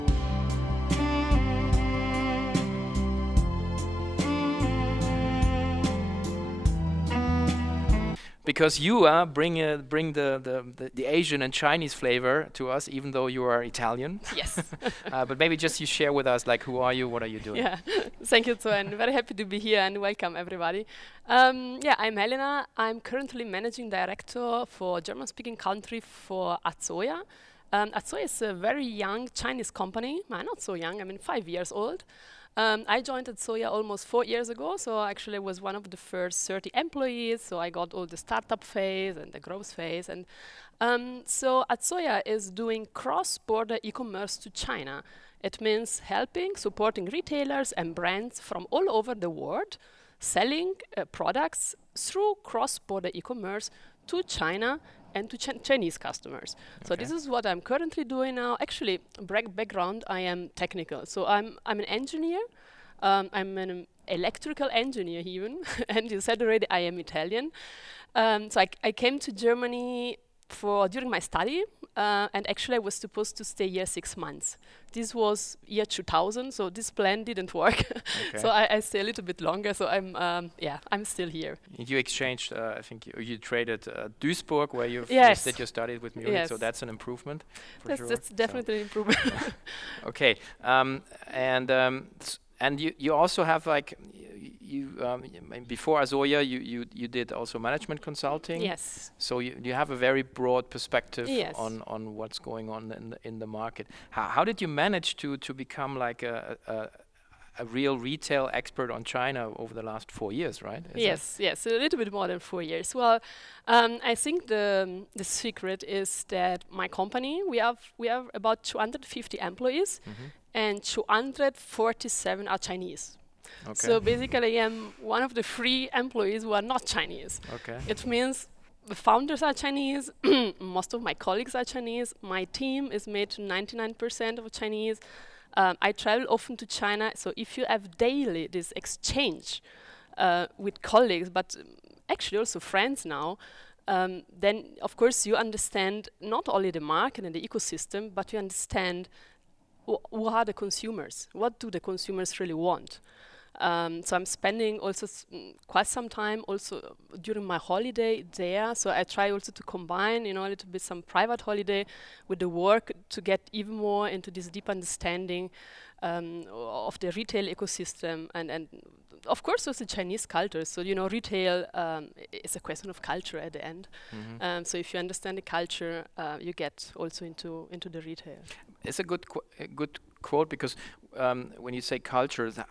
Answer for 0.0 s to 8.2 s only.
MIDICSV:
0, 0, Header, 1, 7, 480
1, 0, Start_track
1, 0, Key_signature, 0, "major"
1, 0, Tempo, 821918
1, 48, Time_signature, 4, 2, 24, 8
1, 4763, End_track
2, 0, Start_track
2, 0, Title_t, "String section"
2, 0, Program_c, 0, 48
2, 0, Note_on_c, 0, 79, 61
2, 52, Note_on_c, 0, 64, 69
2, 55, Note_on_c, 0, 84, 80
2, 58, Note_on_c, 0, 74, 63
2, 1951, Note_off_c, 0, 64, 0
2, 1952, Note_off_c, 0, 79, 0
2, 1954, Note_off_c, 0, 74, 0
2, 1962, Note_on_c, 0, 72, 66
2, 1962, Note_on_c, 0, 81, 63
2, 1966, Note_on_c, 0, 65, 69
2, 3866, Note_off_c, 0, 72, 0
2, 3866, Note_off_c, 0, 81, 0
2, 3868, Note_off_c, 0, 65, 0
2, 3868, Note_off_c, 0, 84, 0
2, 3880, Note_on_c, 0, 79, 61
2, 3881, Note_on_c, 0, 71, 62
2, 3881, Note_on_c, 0, 83, 76
2, 3885, Note_on_c, 0, 64, 70
2, 4763, Note_off_c, 0, 64, 0
2, 4763, Note_off_c, 0, 71, 0
2, 4763, Note_off_c, 0, 79, 0
2, 4763, Note_off_c, 0, 83, 0
2, 4763, End_track
3, 0, Start_track
3, 0, Title_t, "Cello"
3, 0, Program_c, 1, 42
3, 553, Note_on_c, 1, 62, 97
3, 788, Note_on_c, 1, 60, 90
3, 797, Note_off_c, 1, 62, 0
3, 1016, Note_off_c, 1, 60, 0
3, 1019, Note_on_c, 1, 60, 99
3, 1502, Note_on_c, 1, 55, 72
3, 1511, Note_off_c, 1, 60, 0
3, 1855, Note_off_c, 1, 55, 0
3, 2465, Note_on_c, 1, 62, 91
3, 2701, Note_on_c, 1, 60, 88
3, 2709, Note_off_c, 1, 62, 0
3, 2934, Note_off_c, 1, 60, 0
3, 2939, Note_on_c, 1, 60, 94
3, 3417, Note_on_c, 1, 55, 70
3, 3426, Note_off_c, 1, 60, 0
3, 3772, Note_off_c, 1, 55, 0
3, 4148, Note_on_c, 1, 59, 105
3, 4595, Note_off_c, 1, 59, 0
3, 4626, Note_on_c, 1, 57, 83
3, 4730, Note_off_c, 1, 57, 0
3, 4763, End_track
4, 0, Start_track
4, 0, Title_t, "Steel-string acoustic guitar"
4, 0, Program_c, 2, 25
4, 0, Note_on_c, 2, 50, 69
4, 0, Note_on_c, 2, 57, 52
4, 0, Note_on_c, 2, 59, 50
4, 0, Note_on_c, 2, 67, 52
4, 49, Note_on_c, 2, 48, 76
4, 97, Note_off_c, 2, 57, 0
4, 98, Note_off_c, 2, 59, 0
4, 171, Note_on_c, 2, 55, 53
4, 288, Note_on_c, 2, 62, 55
4, 407, Note_off_c, 2, 67, 0
4, 409, Note_on_c, 2, 64, 60
4, 427, Note_off_c, 2, 50, 0
4, 522, Note_off_c, 2, 55, 0
4, 529, Note_on_c, 2, 55, 54
4, 643, Note_off_c, 2, 62, 0
4, 650, Note_on_c, 2, 62, 53
4, 767, Note_off_c, 2, 55, 0
4, 774, Note_on_c, 2, 55, 53
4, 889, Note_off_c, 2, 62, 0
4, 899, Note_on_c, 2, 62, 57
4, 1006, Note_off_c, 2, 48, 0
4, 1013, Note_on_c, 2, 48, 75
4, 1126, Note_off_c, 2, 55, 0
4, 1133, Note_on_c, 2, 55, 53
4, 1247, Note_off_c, 2, 62, 0
4, 1254, Note_on_c, 2, 62, 56
4, 1367, Note_off_c, 2, 64, 0
4, 1374, Note_on_c, 2, 64, 57
4, 1486, Note_off_c, 2, 55, 0
4, 1493, Note_on_c, 2, 55, 59
4, 1602, Note_off_c, 2, 62, 0
4, 1609, Note_on_c, 2, 62, 53
4, 1725, Note_off_c, 2, 55, 0
4, 1732, Note_on_c, 2, 55, 54
4, 1841, Note_off_c, 2, 62, 0
4, 1848, Note_on_c, 2, 62, 56
4, 1969, Note_on_c, 2, 41, 71
4, 2016, Note_off_c, 2, 62, 0
4, 2018, Note_off_c, 2, 48, 0
4, 2018, Note_off_c, 2, 55, 0
4, 2019, Note_off_c, 2, 64, 0
4, 2093, Note_on_c, 2, 57, 54
4, 2210, Note_on_c, 2, 60, 54
4, 2331, Note_on_c, 2, 65, 57
4, 2443, Note_off_c, 2, 57, 0
4, 2450, Note_on_c, 2, 57, 53
4, 2560, Note_off_c, 2, 60, 0
4, 2567, Note_on_c, 2, 60, 55
4, 2675, Note_off_c, 2, 57, 0
4, 2682, Note_on_c, 2, 57, 55
4, 2795, Note_off_c, 2, 60, 0
4, 2802, Note_on_c, 2, 60, 54
4, 2915, Note_off_c, 2, 41, 0
4, 2922, Note_on_c, 2, 41, 75
4, 3037, Note_off_c, 2, 57, 0
4, 3044, Note_on_c, 2, 57, 53
4, 3153, Note_off_c, 2, 60, 0
4, 3274, Note_off_c, 2, 65, 0
4, 3281, Note_on_c, 2, 65, 56
4, 3398, Note_off_c, 2, 57, 0
4, 3405, Note_on_c, 2, 57, 54
4, 3523, Note_on_c, 2, 60, 47
4, 3639, Note_off_c, 2, 57, 0
4, 3646, Note_on_c, 2, 57, 52
4, 3755, Note_off_c, 2, 60, 0
4, 3762, Note_on_c, 2, 60, 57
4, 3884, Note_off_c, 2, 41, 0
4, 3886, Note_on_c, 2, 40, 70
4, 3933, Note_off_c, 2, 60, 0
4, 3933, Note_off_c, 2, 65, 0
4, 3935, Note_off_c, 2, 57, 0
4, 4008, Note_on_c, 2, 55, 54
4, 4129, Note_on_c, 2, 59, 54
4, 4250, Note_on_c, 2, 64, 64
4, 4367, Note_off_c, 2, 55, 0
4, 4369, Note_on_c, 2, 55, 62
4, 4487, Note_off_c, 2, 59, 0
4, 4490, Note_on_c, 2, 59, 53
4, 4605, Note_off_c, 2, 55, 0
4, 4607, Note_on_c, 2, 55, 58
4, 4725, Note_off_c, 2, 59, 0
4, 4728, Note_on_c, 2, 59, 52
4, 4763, Note_off_c, 2, 40, 0
4, 4763, Note_off_c, 2, 55, 0
4, 4763, Note_off_c, 2, 59, 0
4, 4763, Note_off_c, 2, 64, 0
4, 4763, End_track
5, 0, Start_track
5, 0, Title_t, "Grand piano"
5, 0, Program_c, 3, 0
5, 0, Control_c, 3, 64, 127
5, 0, Note_on_c, 3, 50, 52
5, 50, Note_on_c, 3, 48, 60
5, 54, Control_c, 3, 64, 0
5, 59, Note_off_c, 3, 50, 0
5, 142, Control_c, 3, 64, 127
5, 285, Note_on_c, 3, 55, 48
5, 522, Note_off_c, 3, 48, 0
5, 531, Note_on_c, 3, 48, 48
5, 760, Note_off_c, 3, 55, 0
5, 769, Note_on_c, 3, 55, 52
5, 1003, Note_off_c, 3, 48, 0
5, 1012, Note_on_c, 3, 48, 54
5, 1242, Note_off_c, 3, 55, 0
5, 1250, Note_on_c, 3, 55, 53
5, 1484, Note_off_c, 3, 48, 0
5, 1493, Note_on_c, 3, 48, 55
5, 1720, Note_off_c, 3, 55, 0
5, 1728, Note_on_c, 3, 55, 57
5, 1956, Note_off_c, 3, 48, 0
5, 1961, Note_off_c, 3, 55, 0
5, 1967, Note_on_c, 3, 53, 60
5, 1975, Control_c, 3, 64, 0
5, 2066, Control_c, 3, 64, 127
5, 2203, Note_off_c, 3, 53, 0
5, 2212, Note_on_c, 3, 53, 56
5, 2438, Note_off_c, 3, 53, 0
5, 2447, Note_on_c, 3, 53, 51
5, 2679, Note_off_c, 3, 53, 0
5, 2688, Note_on_c, 3, 53, 50
5, 2912, Note_off_c, 3, 53, 0
5, 2921, Note_on_c, 3, 53, 55
5, 3158, Note_off_c, 3, 53, 0
5, 3167, Note_on_c, 3, 53, 53
5, 3397, Note_off_c, 3, 53, 0
5, 3406, Note_on_c, 3, 53, 51
5, 3639, Note_off_c, 3, 53, 0
5, 3648, Note_on_c, 3, 53, 52
5, 3881, Note_off_c, 3, 53, 0
5, 3887, Note_on_c, 3, 52, 61
5, 3895, Control_c, 3, 64, 0
5, 4002, Control_c, 3, 64, 127
5, 4120, Note_off_c, 3, 52, 0
5, 4129, Note_on_c, 3, 52, 53
5, 4358, Note_off_c, 3, 52, 0
5, 4366, Note_on_c, 3, 52, 49
5, 4601, Note_off_c, 3, 52, 0
5, 4610, Note_on_c, 3, 52, 52
5, 4763, Note_off_c, 3, 52, 0
5, 4763, End_track
6, 0, Start_track
6, 0, Title_t, "Fingered electric bass"
6, 0, Program_c, 4, 33
6, 47, Note_on_c, 4, 36, 94
6, 384, Note_off_c, 4, 36, 0
6, 404, Note_on_c, 4, 36, 73
6, 743, Note_off_c, 4, 36, 0
6, 764, Note_on_c, 4, 31, 75
6, 1703, Note_off_c, 4, 31, 0
6, 1724, Note_on_c, 4, 36, 75
6, 1949, Note_off_c, 4, 36, 0
6, 1970, Note_on_c, 4, 29, 91
6, 2546, Note_off_c, 4, 29, 0
6, 2687, Note_on_c, 4, 33, 82
6, 3144, Note_off_c, 4, 33, 0
6, 3170, Note_on_c, 4, 29, 87
6, 3865, Note_off_c, 4, 29, 0
6, 3888, Note_on_c, 4, 40, 91
6, 4225, Note_off_c, 4, 40, 0
6, 4250, Note_on_c, 4, 40, 82
6, 4607, Note_off_c, 4, 40, 0
6, 4607, Note_on_c, 4, 35, 80
6, 4763, Note_off_c, 4, 35, 0
6, 4763, End_track
7, 0, Start_track
7, 0, Title_t, "Drums"
7, 46, Note_on_c, 9, 49, 73
7, 47, Note_on_c, 9, 36, 92
7, 104, Note_off_c, 9, 49, 0
7, 106, Note_off_c, 9, 36, 0
7, 289, Note_on_c, 9, 42, 69
7, 348, Note_off_c, 9, 42, 0
7, 525, Note_on_c, 9, 42, 71
7, 530, Note_on_c, 9, 38, 98
7, 583, Note_off_c, 9, 42, 0
7, 589, Note_off_c, 9, 38, 0
7, 766, Note_on_c, 9, 36, 79
7, 767, Note_on_c, 9, 42, 61
7, 824, Note_off_c, 9, 36, 0
7, 825, Note_off_c, 9, 42, 0
7, 1009, Note_on_c, 9, 36, 73
7, 1009, Note_on_c, 9, 42, 75
7, 1067, Note_off_c, 9, 36, 0
7, 1067, Note_off_c, 9, 42, 0
7, 1249, Note_on_c, 9, 42, 62
7, 1307, Note_off_c, 9, 42, 0
7, 1486, Note_on_c, 9, 42, 89
7, 1488, Note_on_c, 9, 38, 115
7, 1545, Note_off_c, 9, 42, 0
7, 1546, Note_off_c, 9, 38, 0
7, 1721, Note_on_c, 9, 42, 73
7, 1780, Note_off_c, 9, 42, 0
7, 1966, Note_on_c, 9, 42, 96
7, 1967, Note_on_c, 9, 36, 95
7, 2025, Note_off_c, 9, 36, 0
7, 2025, Note_off_c, 9, 42, 0
7, 2206, Note_on_c, 9, 42, 69
7, 2265, Note_off_c, 9, 42, 0
7, 2442, Note_on_c, 9, 42, 71
7, 2447, Note_on_c, 9, 38, 104
7, 2500, Note_off_c, 9, 42, 0
7, 2506, Note_off_c, 9, 38, 0
7, 2685, Note_on_c, 9, 42, 63
7, 2744, Note_off_c, 9, 42, 0
7, 2927, Note_on_c, 9, 42, 78
7, 2986, Note_off_c, 9, 42, 0
7, 3166, Note_on_c, 9, 42, 67
7, 3169, Note_on_c, 9, 36, 84
7, 3225, Note_off_c, 9, 42, 0
7, 3227, Note_off_c, 9, 36, 0
7, 3408, Note_on_c, 9, 42, 94
7, 3410, Note_on_c, 9, 38, 118
7, 3467, Note_off_c, 9, 42, 0
7, 3469, Note_off_c, 9, 38, 0
7, 3645, Note_on_c, 9, 42, 76
7, 3703, Note_off_c, 9, 42, 0
7, 3886, Note_on_c, 9, 36, 93
7, 3886, Note_on_c, 9, 42, 84
7, 3945, Note_off_c, 9, 36, 0
7, 3945, Note_off_c, 9, 42, 0
7, 4126, Note_on_c, 9, 42, 68
7, 4184, Note_off_c, 9, 42, 0
7, 4363, Note_on_c, 9, 42, 66
7, 4368, Note_on_c, 9, 38, 96
7, 4421, Note_off_c, 9, 42, 0
7, 4427, Note_off_c, 9, 38, 0
7, 4607, Note_on_c, 9, 36, 82
7, 4610, Note_on_c, 9, 42, 64
7, 4665, Note_off_c, 9, 36, 0
7, 4668, Note_off_c, 9, 42, 0
7, 4763, End_track
0, 0, End_of_file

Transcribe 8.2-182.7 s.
because you uh, bring uh, bring the, the, the, the Asian and Chinese flavor to us, even though you are Italian. Yes. uh, but maybe just you share with us, like, who are you? What are you doing? yeah. Thank you, Sven. Very happy to be here and welcome everybody. Um, yeah, I'm Elena. I'm currently managing director for German-speaking country for Azoya. Um, Azoya is a very young Chinese company. Well, not so young. I mean, five years old. Um, I joined Azoya almost four years ago, so actually was one of the first 30 employees. So I got all the startup phase and the growth phase, and um, so Azoya is doing cross-border e-commerce to China. It means helping, supporting retailers and brands from all over the world, selling uh, products through cross-border e-commerce to China and to Ch- Chinese customers. So this is what I'm currently doing now. Actually, back- background, I am technical. So I'm I'm an engineer. Um, I'm an electrical engineer even, and you said already I am Italian. Um, so I, I came to Germany for during my study, uh, and actually I was supposed to stay here six months. This was year 2000, so this plan didn't work. Okay. so I, I stay a little bit longer. So I'm um, yeah I'm still here. You exchanged, uh, I think you, you traded uh, Duisburg, where you Yes. did your studies with Munich, so that's an improvement. For That's, sure. that's So- definitely an improvement. Okay, um, and um, and you you also have like y- you um, before Azoya you, you you did also management consulting. yes. So you you have a very broad perspective Yes. on on what's going on in the, in the market. How how did you manage to to become like a, a a real retail expert on China over the last four years, right? Is yes, yes, a little bit more than four years. Well, um, I think the the secret is that my company we have we have about 250 employees, Mhm. and 247 are Chinese. Okay. So basically, I am one of the three employees who are not Chinese. okay. It means the founders are Chinese, most of my colleagues are Chinese, my team is made to 99% of Chinese. Um, I travel often to China, so if you have daily this exchange uh, with colleagues, but um, actually also friends now, um, then of course you understand not only the market and the ecosystem, but you understand wh- who are the consumers, what do the consumers really want. Um, so I'm spending also s- mm, quite some time also during my holiday there. So I try also to combine, you know, a little bit some private holiday with the work to get even more into this deep understanding um, of the retail ecosystem and, and of course also Chinese culture. So you know, retail um, is a question of culture at the end. Mhm. Um, so if you understand the culture, uh, you get also into into the retail. it's a good qu- a good quote because um, when you say culture,